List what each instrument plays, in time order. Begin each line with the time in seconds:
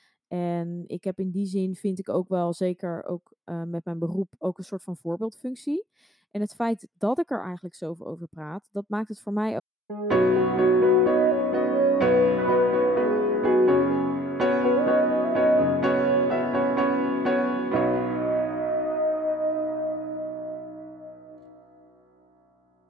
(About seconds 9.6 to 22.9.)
9.89 soft synth lead G#4
10.10 grand piano B1 F#2 B3 D#4 F#4 C#5, soft synth lead F#4
10.36 soft synth lead F#4
10.57 grand piano B3 D#4 F#4 C#5
10.81 grand piano B3 D#4 F#4 B4
11.06 grand piano B3 D#4 F#4 C#5, soft synth lead D#5
11.31 soft synth lead C#5
11.53 grand piano B3 D#4 F#4 D#5
12.01 grand piano B1 F#2 B3 D#4 F#4 C#5, soft synth lead B4
12.38 soft synth lead B4
12.48 grand piano B3 D#4 F#4 D#5
12.72 grand piano B3 D#4 F#4 C#5
12.96 grand piano B3 D#4 F#4 B4, soft synth lead G#4
13.43 grand piano B3 D#4 F#4 G#4, soft synth lead F#4
13.67 grand piano F#2 C#3 B3 C#4 F#4 C#5
14.40 grand piano B3 C#4 F#4 C#5
14.63 grand piano B3 C#4 F#4 C#5, soft synth lead B4
14.76 soft synth lead D#5
14.87 grand piano B3 C#4 F#4 C#5
15.24 soft synth lead E5
15.35 grand piano B3 C#4 F#4 C#5, soft synth lead D#5
15.59 grand piano F#2 C#3
15.83 grand piano B3 C#4 F#4 C#5, soft synth lead C#5
16.30 grand piano B3 C#4 F#4 E5
16.53 grand piano B3 C#4 F#4 C#5
16.77 grand piano B3 C#4 F#4 C#5
17.25 grand piano B3 C#4 F#4 C#5
17.71 grand piano B1 B3 D#4 F#4, soft synth lead D#5
17.76 grand piano C#5